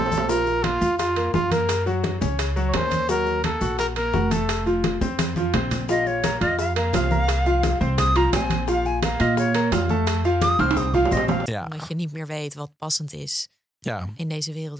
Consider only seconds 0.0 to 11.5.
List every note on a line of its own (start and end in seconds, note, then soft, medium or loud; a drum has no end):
0.00 0.76 A#1 medium
0.00 0.23 C4 medium
0.00 0.31 A4 loud
0.00 0.23 C5 medium
0.06 low timbale medium
0.12 high conga medium
0.12 maracas medium
0.18 low timbale medium
0.29 0.58 F3 medium
0.29 0.58 F4 medium
0.29 0.65 A#4 loud
0.29 high bongo medium
0.29 high conga soft
0.29 maracas medium
0.46 high bongo soft
0.46 high conga soft
0.46 maracas soft
0.64 0.78 A#3 medium
0.64 0.98 F4 medium
0.64 0.78 A#4 medium
0.64 high bongo medium
0.64 high conga medium
0.64 high timbale medium
0.64 maracas soft
0.81 1.30 F2 medium
0.81 1.10 F4 medium
0.81 1.10 F5 medium
0.81 high conga soft
0.81 maracas medium
0.98 1.31 F4 medium
0.98 high bongo medium
0.98 high conga soft
0.98 high timbale medium
0.98 maracas medium
1.16 1.31 A#3 medium
1.16 1.31 A#4 medium
1.16 high bongo soft
1.16 high conga soft
1.16 high timbale medium
1.16 maracas soft
1.34 2.16 F#2 medium
1.34 1.48 F4 medium
1.34 1.54 F4 medium
1.34 1.48 F5 medium
1.34 high bongo medium
1.34 low bongo medium
1.34 high conga medium
1.34 maracas soft
1.51 1.80 A#3 medium
1.51 1.80 A#4 medium
1.51 1.87 A#4 medium
1.51 high bongo soft
1.51 high conga medium
1.51 high timbale medium
1.51 maracas medium
1.69 high bongo medium
1.69 high conga soft
1.69 high timbale medium
1.69 maracas medium
1.86 2.15 F#3 medium
1.86 2.15 F#4 medium
1.86 high bongo soft
1.86 high conga soft
1.86 maracas soft
2.04 high bongo medium
2.04 high conga medium
2.04 high timbale medium
2.04 maracas soft
2.21 2.70 C#2 loud
2.21 2.50 C#4 medium
2.21 2.50 C#5 medium
2.21 high bongo soft
2.21 high conga medium
2.21 maracas medium
2.39 high bongo medium
2.39 high conga soft
2.39 high timbale medium
2.39 maracas medium
2.56 2.71 F#3 medium
2.56 2.71 F#4 medium
2.56 high bongo soft
2.56 high conga soft
2.56 maracas soft
2.68 2.78 C#5 medium
2.74 3.56 D#2 medium
2.74 3.03 C#4 medium
2.74 3.03 A#4 medium
2.74 3.10 C5 loud
2.74 high bongo medium
2.74 low bongo medium
2.74 high conga medium
2.74 high timbale loud
2.74 low timbale medium
2.74 maracas soft
2.91 high conga medium
2.91 high timbale medium
2.91 maracas medium
3.09 3.38 F#3 medium
3.09 3.38 F#4 medium
3.09 3.42 A#4 loud
3.09 high bongo medium
3.09 high conga soft
3.09 maracas medium
3.26 high bongo soft
3.26 high conga soft
3.26 maracas soft
3.44 3.58 A#3 medium
3.44 3.77 A4 medium
3.44 3.58 A#4 medium
3.44 high bongo soft
3.44 high conga medium
3.44 high timbale medium
3.44 maracas soft
3.61 4.10 A#1 medium
3.61 3.90 F#4 medium
3.61 3.90 F#5 medium
3.61 high conga soft
3.61 maracas medium
3.79 3.87 A#4 medium
3.79 high bongo medium
3.79 high conga soft
3.79 high timbale medium
3.79 maracas medium
3.96 4.11 A#3 medium
3.96 4.11 A#4 medium
3.96 4.33 A#4 medium
3.96 high bongo soft
3.96 high conga soft
3.96 high timbale medium
3.96 maracas soft
4.14 4.96 F1 medium
4.14 4.28 F#4 medium
4.14 4.28 F#5 medium
4.14 high bongo medium
4.14 low bongo medium
4.14 high conga medium
4.14 maracas soft
4.31 4.60 A3 medium
4.31 4.60 A4 medium
4.31 4.67 A4 medium
4.31 high bongo soft
4.31 high conga medium
4.31 high timbale medium
4.31 maracas medium
4.49 high bongo medium
4.49 high conga soft
4.49 high timbale medium
4.49 maracas medium
4.66 4.95 F3 medium
4.66 4.95 F4 medium
4.66 high bongo soft
4.66 high conga soft
4.66 maracas soft
4.84 high bongo medium
4.84 high conga medium
4.84 high timbale medium
4.84 maracas soft
5.01 5.50 F2 medium
5.01 5.30 C4 medium
5.01 5.30 C5 medium
5.01 high bongo soft
5.01 high conga medium
5.01 maracas medium
5.19 high bongo medium
5.19 high conga medium
5.19 high timbale medium
5.19 maracas medium
5.36 5.51 F3 medium
5.36 5.51 F4 medium
5.36 high bongo soft
5.36 high conga medium
5.36 maracas soft
5.54 6.35 A#1 medium
5.54 5.83 C4 medium
5.54 5.83 C5 medium
5.54 high bongo medium
5.54 low bongo medium
5.54 low conga medium
5.54 high timbale medium
5.54 maracas soft
5.71 low conga medium
5.71 high timbale medium
5.71 maracas medium
5.89 6.18 F3 medium
5.89 6.18 F4 medium
5.89 6.08 D#5 medium
5.89 6.18 F5 medium
5.89 high bongo medium
5.89 high conga soft
5.89 maracas medium
6.06 6.40 C#5 medium
6.06 high bongo soft
6.06 high conga soft
6.06 maracas soft
6.24 6.38 A#3 medium
6.24 6.38 A#4 medium
6.24 6.38 A#5 medium
6.24 high bongo medium
6.24 high conga medium
6.24 high timbale medium
6.24 low timbale medium
6.24 maracas medium
6.41 6.90 F2 medium
6.41 6.70 F4 medium
6.41 6.58 D#5 medium
6.41 6.70 F5 medium
6.41 6.70 F6 medium
6.41 high bongo soft
6.41 high conga soft
6.41 high timbale medium
6.41 maracas soft
6.59 6.76 F5 medium
6.59 high bongo medium
6.59 high conga soft
6.59 maracas medium
6.76 6.90 A#3 medium
6.76 6.90 A#4 medium
6.76 7.78 F5 medium
6.76 6.91 A#5 medium
6.76 high bongo soft
6.76 high conga soft
6.76 high timbale medium
6.76 maracas soft
6.93 7.75 C2 medium
6.93 7.08 F4 medium
6.93 7.08 F5 medium
6.93 7.08 F6 medium
6.93 high bongo soft
6.93 low bongo medium
6.93 high conga medium
6.93 high timbale medium
6.93 low timbale medium
6.93 maracas medium
7.11 7.40 A#3 medium
7.11 7.40 A#4 medium
7.11 7.40 A#5 medium
7.11 high conga medium
7.11 maracas soft
7.28 high bongo medium
7.28 high conga soft
7.28 high timbale medium
7.28 maracas medium
7.46 7.74 F3 medium
7.46 7.75 F4 medium
7.46 7.75 F5 medium
7.46 high bongo soft
7.46 high conga soft
7.46 maracas soft
7.63 high bongo medium
7.63 high conga medium
7.63 high timbale medium
7.63 low timbale medium
7.63 maracas medium
7.81 8.29 C2 loud
7.81 8.09 C4 medium
7.81 8.09 C5 medium
7.81 8.10 C6 medium
7.81 high bongo soft
7.81 high conga soft
7.81 maracas soft
7.98 8.18 D#6 medium
7.98 high bongo medium
7.98 high conga soft
7.98 low conga medium
7.98 high timbale medium
7.98 maracas medium
8.15 8.30 F3 medium
8.15 8.30 F4 medium
8.15 8.30 F5 medium
8.15 8.33 A#5 medium
8.15 high bongo soft
8.15 high conga soft
8.15 high timbale medium
8.15 maracas soft
8.33 9.14 A#1 medium
8.33 8.62 C4 medium
8.33 8.62 C5 medium
8.33 8.70 G#5 medium
8.33 8.62 C6 medium
8.33 high bongo soft
8.33 low bongo medium
8.33 high conga soft
8.33 high timbale medium
8.33 low timbale medium
8.33 maracas medium
8.50 high conga medium
8.50 high timbale medium
8.50 maracas soft
8.68 8.97 F3 medium
8.68 8.97 F4 medium
8.68 8.97 F5 medium
8.68 8.88 F5 loud
8.68 high bongo medium
8.68 high conga soft
8.68 maracas medium
8.85 9.03 G#5 medium
8.85 high bongo soft
8.85 high conga soft
8.85 maracas soft
9.02 9.17 A#3 medium
9.02 9.17 A#4 medium
9.02 9.22 F5 medium
9.02 9.17 A#5 medium
9.02 high bongo medium
9.02 high conga medium
9.02 high timbale medium
9.02 low timbale medium
9.02 maracas medium
9.20 9.69 A#2 loud
9.20 9.49 F4 medium
9.20 9.37 D#5 medium
9.20 9.49 F5 medium
9.20 9.49 F6 medium
9.20 high bongo soft
9.20 high conga soft
9.20 high timbale medium
9.20 maracas soft
9.37 9.72 C#5 medium
9.37 high bongo medium
9.37 high conga soft
9.37 maracas medium
9.55 9.69 A#3 medium
9.55 9.69 A#4 medium
9.55 9.69 A#5 medium
9.55 high bongo soft
9.55 high conga soft
9.55 high timbale medium
9.55 maracas soft
9.72 10.53 F2 medium
9.72 9.87 F4 medium
9.72 9.87 F5 medium
9.72 9.87 F6 medium
9.72 high bongo soft
9.72 low bongo medium
9.72 high conga medium
9.72 high timbale medium
9.72 low timbale medium
9.72 maracas medium
9.89 10.18 A3 medium
9.89 10.19 A4 medium
9.89 10.19 A5 medium
9.89 high conga medium
9.89 maracas soft
10.07 high bongo medium
10.07 high conga soft
10.07 high timbale medium
10.07 maracas medium
10.24 10.53 F3 medium
10.24 10.53 F4 medium
10.24 10.53 F5 medium
10.24 high bongo soft
10.24 high conga soft
10.24 maracas soft
10.41 10.62 D#6 loud
10.41 high bongo medium
10.41 high conga medium
10.41 high timbale medium
10.41 low timbale medium
10.41 maracas medium
10.59 11.08 C2 medium
10.59 10.88 C4 medium
10.59 10.88 C5 medium
10.59 10.88 C6 medium
10.59 10.79 F6 loud
10.59 high conga soft
10.59 high timbale medium
10.59 maracas soft
10.71 high timbale medium
10.76 10.96 D#6 medium
10.76 high bongo medium
10.76 high conga soft
10.76 low conga medium
10.76 maracas medium
10.82 high timbale medium
10.94 11.08 F3 medium
10.94 11.08 F4 medium
10.94 11.09 F5 medium
10.94 11.14 F5 medium
10.94 high bongo soft
10.94 high conga soft
10.94 low conga medium
10.94 maracas soft
11.05 low timbale medium
11.11 11.46 A#1 medium
11.11 11.40 C4 medium
11.11 11.40 C5 medium
11.11 11.29 D#5 medium
11.11 11.40 C6 medium
11.11 high bongo soft
11.11 low bongo medium
11.11 high conga soft
11.11 maracas medium
11.17 low timbale medium
11.28 11.46 F5 medium
11.28 high conga medium
11.28 low timbale medium
11.28 maracas soft
11.40 low timbale medium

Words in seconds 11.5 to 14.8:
Ja. Omdat je niet meer weet wat passend is Ja, in deze wereld.